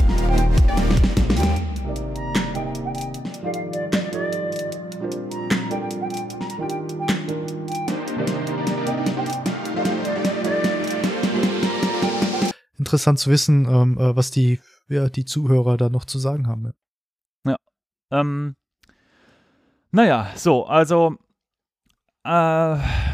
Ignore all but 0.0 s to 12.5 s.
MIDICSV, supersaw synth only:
0, 0, Header, 1, 2, 480
1, 0, Start_track
1, 0, Tempo, 394737
1, 1903, Time_signature, 4, 2, 24, 8
1, 15213, End_track
2, 0, Start_track
2, 0, Title_t, "Supersaw synth"
2, 0, Program_c, 0, 81
2, 0, Note_on_c, 0, 58, 75
2, 0, Note_on_c, 0, 63, 69
2, 0, Note_on_c, 0, 65, 69
2, 0, Note_on_c, 0, 67, 71
2, 0, Note_on_c, 0, 77, 84
2, 320, Note_off_c, 0, 65, 0
2, 320, Note_off_c, 0, 67, 0
2, 321, Note_off_c, 0, 58, 0
2, 321, Note_off_c, 0, 63, 0
2, 321, Note_off_c, 0, 77, 0
2, 349, Note_on_c, 0, 65, 90
2, 349, Note_on_c, 0, 72, 109
2, 350, Note_on_c, 0, 58, 100
2, 350, Note_on_c, 0, 63, 89
2, 350, Note_on_c, 0, 67, 93
2, 799, Note_off_c, 0, 65, 0
2, 799, Note_off_c, 0, 72, 0
2, 800, Note_off_c, 0, 58, 0
2, 800, Note_off_c, 0, 63, 0
2, 800, Note_off_c, 0, 67, 0
2, 830, Note_on_c, 0, 58, 91
2, 830, Note_on_c, 0, 65, 82
2, 831, Note_on_c, 0, 63, 84
2, 831, Note_on_c, 0, 67, 83
2, 831, Note_on_c, 0, 74, 102
2, 1155, Note_off_c, 0, 58, 0
2, 1155, Note_off_c, 0, 65, 0
2, 1155, Note_off_c, 0, 67, 0
2, 1155, Note_off_c, 0, 74, 0
2, 1156, Note_off_c, 0, 63, 0
2, 1180, Note_on_c, 0, 58, 90
2, 1180, Note_on_c, 0, 65, 82
2, 1180, Note_on_c, 0, 67, 80
2, 1181, Note_on_c, 0, 63, 82
2, 1875, Note_off_c, 0, 58, 0
2, 1875, Note_off_c, 0, 63, 0
2, 1875, Note_off_c, 0, 65, 0
2, 1875, Note_off_c, 0, 67, 0
2, 9581, Note_on_c, 0, 62, 80
2, 9581, Note_on_c, 0, 67, 80
2, 9582, Note_on_c, 0, 58, 87
2, 9582, Note_on_c, 0, 63, 79
2, 9582, Note_on_c, 0, 72, 94
2, 9920, Note_off_c, 0, 58, 0
2, 9920, Note_off_c, 0, 62, 0
2, 9920, Note_off_c, 0, 63, 0
2, 9920, Note_off_c, 0, 67, 0
2, 9920, Note_off_c, 0, 72, 0
2, 9949, Note_on_c, 0, 58, 90
2, 9949, Note_on_c, 0, 63, 82
2, 9949, Note_on_c, 0, 67, 84
2, 9949, Note_on_c, 0, 72, 99
2, 9950, Note_on_c, 0, 62, 84
2, 10399, Note_off_c, 0, 58, 0
2, 10399, Note_off_c, 0, 62, 0
2, 10399, Note_off_c, 0, 63, 0
2, 10399, Note_off_c, 0, 67, 0
2, 10399, Note_off_c, 0, 72, 0
2, 10428, Note_on_c, 0, 62, 67
2, 10428, Note_on_c, 0, 63, 70
2, 10428, Note_on_c, 0, 67, 71
2, 10428, Note_on_c, 0, 74, 85
2, 10429, Note_on_c, 0, 58, 77
2, 10639, Note_off_c, 0, 58, 0
2, 10639, Note_off_c, 0, 62, 0
2, 10639, Note_off_c, 0, 63, 0
2, 10639, Note_off_c, 0, 67, 0
2, 10639, Note_off_c, 0, 74, 0
2, 10668, Note_on_c, 0, 63, 90
2, 10668, Note_on_c, 0, 67, 92
2, 10668, Note_on_c, 0, 74, 108
2, 10669, Note_on_c, 0, 58, 98
2, 10669, Note_on_c, 0, 62, 87
2, 10879, Note_off_c, 0, 58, 0
2, 10879, Note_off_c, 0, 62, 0
2, 10879, Note_off_c, 0, 63, 0
2, 10879, Note_off_c, 0, 67, 0
2, 10879, Note_off_c, 0, 74, 0
2, 10909, Note_on_c, 0, 62, 73
2, 10909, Note_on_c, 0, 74, 86
2, 10910, Note_on_c, 0, 58, 80
2, 10910, Note_on_c, 0, 63, 74
2, 10910, Note_on_c, 0, 67, 72
2, 11075, Note_off_c, 0, 62, 0
2, 11075, Note_off_c, 0, 67, 0
2, 11075, Note_off_c, 0, 74, 0
2, 11076, Note_off_c, 0, 58, 0
2, 11076, Note_off_c, 0, 63, 0
2, 11149, Note_on_c, 0, 63, 77
2, 11149, Note_on_c, 0, 72, 91
2, 11150, Note_on_c, 0, 58, 84
2, 11150, Note_on_c, 0, 62, 76
2, 11150, Note_on_c, 0, 67, 76
2, 11315, Note_off_c, 0, 63, 0
2, 11315, Note_off_c, 0, 72, 0
2, 11316, Note_off_c, 0, 58, 0
2, 11316, Note_off_c, 0, 62, 0
2, 11316, Note_off_c, 0, 67, 0
2, 11500, Note_on_c, 0, 57, 73
2, 11500, Note_on_c, 0, 65, 68
2, 11500, Note_on_c, 0, 67, 68
2, 11500, Note_on_c, 0, 77, 80
2, 11501, Note_on_c, 0, 63, 67
2, 11839, Note_off_c, 0, 57, 0
2, 11839, Note_off_c, 0, 65, 0
2, 11839, Note_off_c, 0, 67, 0
2, 11839, Note_off_c, 0, 77, 0
2, 11840, Note_off_c, 0, 63, 0
2, 11870, Note_on_c, 0, 72, 109
2, 11871, Note_on_c, 0, 57, 96
2, 11871, Note_on_c, 0, 63, 87
2, 11871, Note_on_c, 0, 65, 86
2, 11871, Note_on_c, 0, 67, 90
2, 12320, Note_off_c, 0, 57, 0
2, 12320, Note_off_c, 0, 63, 0
2, 12320, Note_off_c, 0, 65, 0
2, 12320, Note_off_c, 0, 67, 0
2, 12320, Note_off_c, 0, 72, 0
2, 12348, Note_on_c, 0, 57, 90
2, 12348, Note_on_c, 0, 63, 80
2, 12348, Note_on_c, 0, 65, 81
2, 12348, Note_on_c, 0, 67, 82
2, 12349, Note_on_c, 0, 74, 97
2, 12674, Note_off_c, 0, 57, 0
2, 12674, Note_off_c, 0, 63, 0
2, 12674, Note_off_c, 0, 65, 0
2, 12674, Note_off_c, 0, 67, 0
2, 12674, Note_off_c, 0, 74, 0
2, 12700, Note_on_c, 0, 63, 80
2, 12700, Note_on_c, 0, 74, 97
2, 12701, Note_on_c, 0, 57, 86
2, 12701, Note_on_c, 0, 65, 78
2, 12701, Note_on_c, 0, 67, 77
2, 13395, Note_off_c, 0, 57, 0
2, 13395, Note_off_c, 0, 63, 0
2, 13395, Note_off_c, 0, 65, 0
2, 13395, Note_off_c, 0, 67, 0
2, 13395, Note_off_c, 0, 74, 0
2, 13420, Note_on_c, 0, 69, 80
2, 13421, Note_on_c, 0, 58, 86
2, 13421, Note_on_c, 0, 65, 81
2, 13421, Note_on_c, 0, 67, 82
2, 13421, Note_on_c, 0, 72, 97
2, 13759, Note_off_c, 0, 67, 0
2, 13759, Note_off_c, 0, 69, 0
2, 13759, Note_off_c, 0, 72, 0
2, 13760, Note_off_c, 0, 58, 0
2, 13760, Note_off_c, 0, 65, 0
2, 13789, Note_on_c, 0, 67, 85
2, 13789, Note_on_c, 0, 72, 106
2, 13790, Note_on_c, 0, 58, 95
2, 13790, Note_on_c, 0, 65, 84
2, 13790, Note_on_c, 0, 69, 84
2, 14239, Note_off_c, 0, 67, 0
2, 14239, Note_off_c, 0, 72, 0
2, 14240, Note_off_c, 0, 58, 0
2, 14240, Note_off_c, 0, 65, 0
2, 14240, Note_off_c, 0, 69, 0
2, 14269, Note_on_c, 0, 58, 74
2, 14269, Note_on_c, 0, 67, 71
2, 14269, Note_on_c, 0, 69, 70
2, 14269, Note_on_c, 0, 74, 87
2, 14270, Note_on_c, 0, 65, 70
2, 14479, Note_off_c, 0, 58, 0
2, 14479, Note_off_c, 0, 67, 0
2, 14479, Note_off_c, 0, 69, 0
2, 14479, Note_off_c, 0, 74, 0
2, 14480, Note_off_c, 0, 65, 0
2, 14509, Note_on_c, 0, 67, 92
2, 14510, Note_on_c, 0, 65, 88
2, 14510, Note_on_c, 0, 69, 91
2, 14510, Note_on_c, 0, 74, 110
2, 14511, Note_on_c, 0, 58, 97
2, 14719, Note_off_c, 0, 67, 0
2, 14720, Note_off_c, 0, 58, 0
2, 14720, Note_off_c, 0, 65, 0
2, 14720, Note_off_c, 0, 69, 0
2, 14720, Note_off_c, 0, 74, 0
2, 14750, Note_on_c, 0, 58, 78
2, 14750, Note_on_c, 0, 65, 73
2, 14750, Note_on_c, 0, 67, 72
2, 14750, Note_on_c, 0, 74, 90
2, 14751, Note_on_c, 0, 69, 73
2, 14915, Note_off_c, 0, 67, 0
2, 14916, Note_off_c, 0, 58, 0
2, 14916, Note_off_c, 0, 65, 0
2, 14916, Note_off_c, 0, 69, 0
2, 14916, Note_off_c, 0, 74, 0
2, 14990, Note_on_c, 0, 65, 78
2, 14990, Note_on_c, 0, 67, 78
2, 14990, Note_on_c, 0, 69, 76
2, 14990, Note_on_c, 0, 72, 94
2, 14991, Note_on_c, 0, 58, 83
2, 15155, Note_off_c, 0, 69, 0
2, 15156, Note_off_c, 0, 58, 0
2, 15156, Note_off_c, 0, 65, 0
2, 15156, Note_off_c, 0, 67, 0
2, 15156, Note_off_c, 0, 72, 0
2, 15213, End_track
0, 0, End_of_file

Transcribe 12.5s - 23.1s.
interessant zu wissen, ähm, äh, was die, ja, die Zuhörer da noch zu sagen haben. Ja. Ähm, naja, so, also äh,